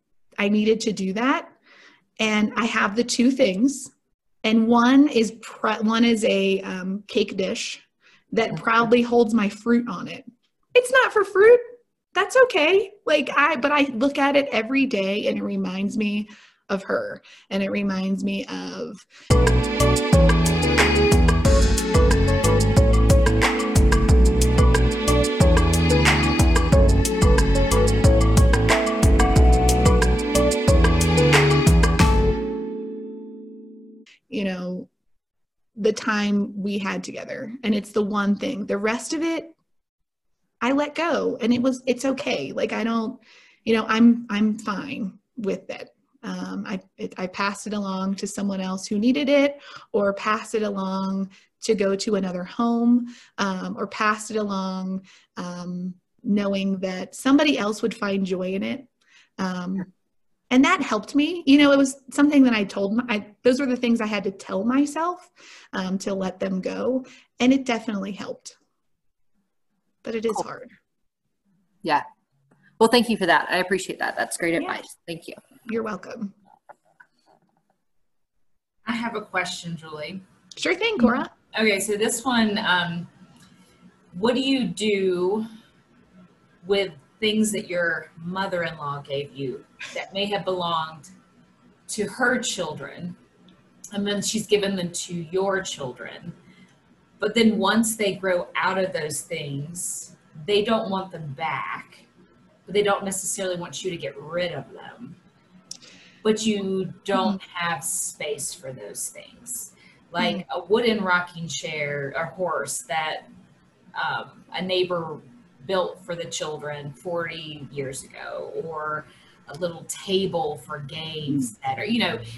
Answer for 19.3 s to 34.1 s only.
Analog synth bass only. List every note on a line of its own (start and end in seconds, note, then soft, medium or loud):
19.30 19.60 B1 loud
19.80 19.94 B1 medium
20.13 20.64 E2 loud
20.62 21.05 D2 medium
21.12 21.40 E2 loud
21.45 21.73 F#1 loud
21.95 22.37 F#1 loud
22.44 22.72 G#1 medium
22.77 23.19 A1 loud
23.26 23.40 A1 medium
23.76 24.04 F#1 medium
24.09 24.87 B1 loud
25.08 25.22 B1 medium
25.40 25.91 E2 loud
25.90 26.32 D2 loud
26.39 26.68 E2 loud
26.72 27.01 F#1 loud
27.22 27.64 F#1 medium
27.71 28.00 G#1 medium
28.04 28.47 A1 loud
28.54 28.68 A1 medium
29.03 29.31 F#1 medium
29.36 30.15 B1 loud
30.35 30.49 B1 medium
30.68 31.19 E2 loud
31.17 31.60 D2 loud
31.67 31.95 E2 loud
32.00 32.30 F#1 loud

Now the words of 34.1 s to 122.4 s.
you know, the time we had together. And it's the one thing. The rest of it I let go and it was it's okay. Like I don't, you know, I'm I'm fine with it. Um, I it, I passed it along to someone else who needed it, or passed it along to go to another home, um, or passed it along um, knowing that somebody else would find joy in it. Um, and that helped me. You know, it was something that I told my, I, those were the things I had to tell myself um, to let them go, and it definitely helped. But it is Cool. hard. Yeah. Well, thank you for that. I appreciate that. That's great Yeah. advice. Thank you. You're welcome. I have a question, Julie. Sure thing, Cora. Okay, so this one, um, what do you do with things that your mother-in-law gave you that may have belonged to her children, and then she's given them to your children, but then once they grow out of those things, they don't want them back, but they don't necessarily want you to get rid of them, but you don't have space for those things. Like a wooden rocking chair or horse that um, a neighbor built for the children 40 years ago or a little table for games mm. that are you know